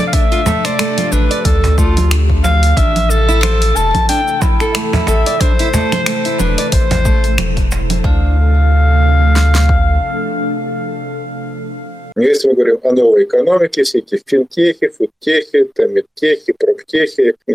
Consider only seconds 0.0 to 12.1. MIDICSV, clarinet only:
0, 0, Header, 1, 2, 480
1, 0, Start_track
1, 0, Key_signature, -1, "minor"
1, 0, Tempo, 659341
1, 95, Time_signature, 4, 2, 24, 8
1, 8826, End_track
2, 0, Start_track
2, 0, Title_t, "Clarinet"
2, 0, Program_c, 0, 71
2, 52, Note_on_c, 0, 77, 81
2, 95, Note_on_c, 0, 76, 126
2, 106, Note_off_c, 0, 77, 0
2, 473, Note_on_c, 0, 74, 104
2, 484, Note_off_c, 0, 76, 0
2, 815, Note_on_c, 0, 71, 98
2, 826, Note_off_c, 0, 74, 0
2, 1056, Note_on_c, 0, 69, 112
2, 1067, Note_off_c, 0, 71, 0
2, 1290, Note_off_c, 0, 69, 0
2, 1294, Note_on_c, 0, 65, 99
2, 1564, Note_off_c, 0, 65, 0
2, 1775, Note_on_c, 0, 77, 110
2, 2016, Note_on_c, 0, 76, 119
2, 2027, Note_off_c, 0, 77, 0
2, 2257, Note_on_c, 0, 69, 119
2, 2268, Note_off_c, 0, 76, 0
2, 2738, Note_on_c, 0, 81, 101
2, 2749, Note_off_c, 0, 69, 0
2, 2971, Note_off_c, 0, 81, 0
2, 2976, Note_on_c, 0, 79, 115
2, 3216, Note_on_c, 0, 64, 103
2, 3227, Note_off_c, 0, 79, 0
2, 3698, Note_on_c, 0, 76, 114
2, 3709, Note_off_c, 0, 64, 0
2, 3934, Note_on_c, 0, 72, 116
2, 3944, Note_off_c, 0, 76, 0
2, 4655, Note_on_c, 0, 71, 98
2, 4666, Note_off_c, 0, 72, 0
2, 4889, Note_off_c, 0, 71, 0
2, 4893, Note_on_c, 0, 72, 109
2, 5585, Note_off_c, 0, 72, 0
2, 5855, Note_on_c, 0, 77, 99
2, 8024, Note_off_c, 0, 77, 0
2, 8826, End_track
0, 0, End_of_file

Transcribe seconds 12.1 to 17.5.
Но если мы говорим о новой экономике, все эти финтехи, фудтехи, там, медтехи, проптехи и